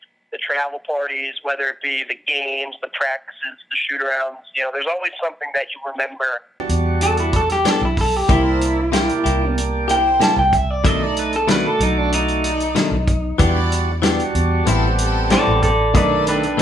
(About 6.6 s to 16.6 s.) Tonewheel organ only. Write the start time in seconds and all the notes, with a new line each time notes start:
Already playing: G3 D4 F#4
8.28 A#3 D4 E4
8.93 A#3 D4 G4
10.84 A3 D4 D#4
11.48 A3 F#4 D5
13.39 G3 D4 F#4
14.02 G3 D4 F#4
14.65 G3 B3 C4
15.93 D#3 A3 D4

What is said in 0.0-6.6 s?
the travel parties, whether it be the games, the practices, the shoot arounds. You know, there's always something that you remember